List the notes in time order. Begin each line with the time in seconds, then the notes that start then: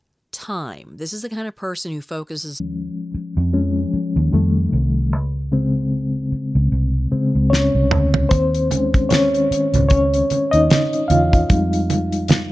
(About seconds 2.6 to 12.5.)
Already playing: D#2 F3 G#3 C#4
3.14 muted fingered electric bass stroke
3.37 F2
3.53 F3 G#3 C#4
3.94 muted fingered electric bass stroke
4.16 D#2
4.32 F2 D#3 G3 A3
4.73 C2
5.13 C#2
5.52 C#3 G#3 C4
6.32 muted fingered electric bass stroke
6.55 C#2
6.72 C2
7.11 C#3 G#3 C4, muted fingered electric bass stroke
7.35 C#2
7.50 C#4 C#5, snare
7.75 C2
7.91 D2, mid tom
8.14 floor tom
8.29 D#2 C4 C5, kick, closed hi-hat, muted conga
8.55 closed hi-hat
8.71 D#3 G#3 C#4, closed hi-hat, muted conga
8.94 kick, closed hi-hat
9.09 C#4 C#5, snare, closed hi-hat, high conga
9.34 closed hi-hat
9.51 muted fingered electric bass stroke, closed hi-hat
9.74 C#2, closed hi-hat, low conga
9.89 C#4 C#5, kick, closed hi-hat, muted conga
10.14 closed hi-hat
10.30 muted fingered electric bass stroke, closed hi-hat, muted conga
10.51 D#2 D#4 D#5, closed hi-hat
10.70 snare, closed hi-hat, high conga
10.93 closed hi-hat
11.08 E2 F4 F5, closed hi-hat, high conga
11.33 kick, closed hi-hat
11.49 F2 G3 G#3 D#4, kick, closed hi-hat
11.73 closed hi-hat
11.90 closed hi-hat, muted conga
12.12 closed hi-hat
12.28 snare, closed hi-hat, high conga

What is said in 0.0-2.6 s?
time. This is the kind of person who focuses